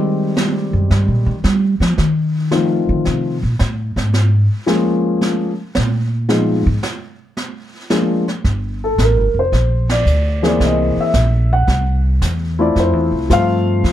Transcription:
Already playing: D#3 G3 G#3 C4 G4
0.37 snare
0.73 F#2
0.91 G2, brush sweep, snare
1.08 A#2
1.26 D#3
1.44 G3, snare
1.80 F3, snare
1.98 D#3, brush sweep, snare
2.51 D#3 F3 A3 C4 F4, snare
2.89 D3
3.05 C3, brush sweep, snare
3.43 A#2
3.59 A2, snare
3.96 G#2, snare
4.13 brush sweep, snare
4.66 F3 G#3 A#3 C#4 G#4, snare
5.21 brush sweep, snare
5.75 A#2, snare
6.29 F3 G#3 B3 D#4 G#4, brush sweep, snare
6.66 G#2
6.83 snare
7.37 brush sweep, snare
7.90 F3 G#3 A#3 D4 G#4, snare
8.28 snare
8.44 G1, brush sweep, kick, snare
8.84 A4
8.98 A1, kick, snare, hi-hat pedal
9.02 A#4
9.16 G1
9.34 F1
9.39 C5
9.52 A#1, brush sweep, kick, snare
9.89 D5, snare, ride
10.05 D2, hi-hat pedal
10.43 E3 A#3 C4 G#4, snare
10.47 D5
10.60 C2, brush sweep, kick, snare
10.65 D#5
10.96 muted upright bass stroke
11.01 E5
11.14 A#1, kick, snare, hi-hat pedal
11.53 F#5
11.67 C2, brush sweep, kick, snare
12.22 E2, kick, snare, hi-hat pedal
12.59 A3 C4 E4 F4 D5
12.76 F2 C5, brush sweep, kick, snare
12.93 E2
13.12 C2
13.30 G2 F3 A3 C4 F4 F5, kick, snare, hi-hat pedal
13.84 F2, brush sweep, kick, snare

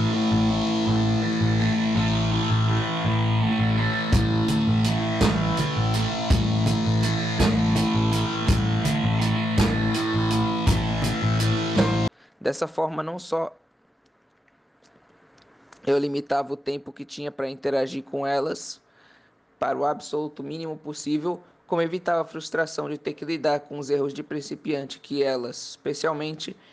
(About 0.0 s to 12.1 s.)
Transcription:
Already playing: A2 E3 A3
0.13 A2 E3 A3
0.31 A1
0.39 E3
0.49 A2 E3 A3
0.86 A1 A2 E3 A3
1.01 A3
1.22 A2 E3 A3
1.41 A1
1.59 A2 E3 A3
1.95 A1 A2 E3 A3
2.26 A2
2.31 A2 E3 A3
2.50 A1
2.68 A2 E3 A3
2.85 E3
3.05 A1 A2 E3 A3
3.41 A2 E3 A3
3.48 A3
3.59 A1
3.78 A2 E3 A3
4.08 A3
4.12 A1 A2 E3 A3, kick, closed hi-hat, high conga
4.31 low conga
4.48 A2 E3 A3, closed hi-hat, low conga
4.67 A1
4.71 A2
4.84 A2 E3 A3, closed hi-hat, low conga
5.21 A1 A2 E3 A3, kick, snare, closed hi-hat, high conga
5.34 E3
5.57 A2 E3 A3, closed hi-hat, low conga
5.76 A1
5.94 A2 E3 A3, closed hi-hat, low conga
6.12 low conga
6.29 A1 A2 E3 A3, kick, closed hi-hat, high conga
6.48 low conga
6.58 A3
6.66 A2 E3 A3, closed hi-hat, low conga
6.86 A1
7.03 A2 E3 A3, closed hi-hat, low conga
7.22 A2
7.39 A1 A2 E3 A3, kick, snare, closed hi-hat, high conga
7.75 A2 E3 A3, closed hi-hat, low conga
7.79 E3
7.94 A1
8.11 A2 E3 A3, closed hi-hat, low conga
8.29 low conga
8.41 A3
8.47 A1 A2 E3 A3, kick, closed hi-hat, high conga
8.84 A2 E3 A3, closed hi-hat, low conga
9.03 A1 A3
9.19 A2 E3 A3, closed hi-hat, low conga
9.57 A1 A2 E3 A3, kick, snare, closed hi-hat, high conga
9.69 A2
9.94 A2 E3 A3, closed hi-hat
10.14 A1
10.30 A2 E3 A3, closed hi-hat, low conga
10.50 low conga
10.66 A1 A2 E3 A3, kick, closed hi-hat, high conga, low conga
10.89 A3
11.02 A2 E3 A3, closed hi-hat, low conga
11.22 A1
11.39 A2 E3 A3, closed hi-hat, low conga
11.51 A3
11.76 A1 A2 E3 A3 C5, snare, high conga
11.95 low conga

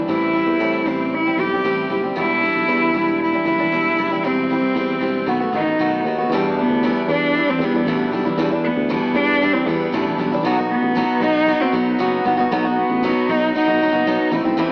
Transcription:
0.08 A1 A2 E3 G3 C4 E4
0.12 E4
0.33 E3 G3 C4 E4
0.47 E2
0.59 A2 E3 G3 C4 E4
0.85 A1 E3 G3 C4 E4
1.15 E4
1.25 G3 C4 E4
1.37 B1 E3 G3 C4 E4 G4
1.51 G3 C4 E4
1.64 A1 A2 E3 G3 C4 E4
1.89 F#1 E3 G3 C4 E4
2.03 G3 C4 E4
2.16 E1 E2 B2 E3 G3 D4 E4
2.41 E3 G3 D4 E4
2.56 B1
2.68 E2 B2 E3 G3 D4 E4
2.93 E1 E3 G3 D4 E4
3.23 E4
3.33 E3 G3 D4 E4
3.45 F#1 E3 G3 D4 E4
3.58 E3 G3 D4 E4
3.71 E1 E2 B2 E3 G3 D4 E4
3.97 F#1 E3 G3 D4 E4
4.10 E3 G3 D4 E4
4.23 E1 E3 G3 C4 E4
4.50 E3 G3 C4 E4
4.61 C2
4.75 E2 E3 G3 C4 E4
5.00 E1 E3 G3 C4 E4
5.26 B1 B2 D#3 A3 B3 F#4
5.30 B3
5.40 A3 B3 F#4
5.52 A1 D#3 A3 B3 D#4 F#4
5.66 A3 B3 F#4
5.79 B1 B2 D#3 A3 B3 F#4
6.04 D#2 D#3 A3 B3 F#4
6.18 A3 B3 F#4
6.30 E2 B2 E3 G3 D4
6.34 E4
6.59 B3
6.69 D2
6.83 E2 B2 E3 G3 D4 E4
7.08 E2 E3 G3 D4 E4
7.35 E3 G3 D4 E4
7.48 E3 G3 C4 D4 E4
7.59 E2 E3 G3 D4
7.63 B3 E4
7.74 E3 G3 D4 E4
7.85 A1 E2 B2 E3 G3 D4 E4
8.11 B1 E3 G3 D4 E4
8.25 E3 G3 D4 E4
8.38 E2 B2 E3 G3 D4 E4
8.50 E3 G3 D4 E4
8.64 B3
8.76 D2
8.89 E2 B2 E3 G3 D4 E4
9.15 E2 E3 G3 D4 E4
9.41 E3 G3 D4 E4
9.53 E3 G3 C4 D4 E4
9.66 E2 E3 G3 B3 D4 E4
9.92 A1 E2 B2 E3 G3 D4 E4
10.18 B1 E3 G3 D4 E4
10.32 E3 G3 D4 E4
10.43 B1 B2 F#3 B3 D#4 F#4
10.57 B3 D#4 F#4
10.72 B3
10.82 A1
10.95 B2 F#3 B3 D#4 F#4
11.20 B1 F#3 B3 D#4 F#4
11.46 F#3 B3 D#4 F#4
11.60 B3 C4 D#4 F#4
11.73 B1 F#3 B3 D#4 F#4
11.98 F#1 B2 F#3 B3 D#4 F#4
12.24 G1 F#3 B3 D#4 F#4
12.37 B3 D#4 F#4
12.51 B1 B2 F#3 B3 D#4 F#4
12.64 B3 D#4 F#4
12.78 B3
12.90 A1
13.03 B2 F#3 B3 D#4 F#4
13.29 B1 F#3 B3 D#4 F#4
13.54 F#3 B3 D#4 F#4
13.68 B1 B3 D#4 F#4
13.80 E1 F#3 B3 D#4 F#4
13.92 F#1 B3 D#4 F#4
14.06 B1 B2 F#3 B3 D#4 F#4
14.31 A1 E3 A3 C4 E4
14.43 B1 A3 C4 E4
14.57 A1 A2 E3 A3 C4 E4

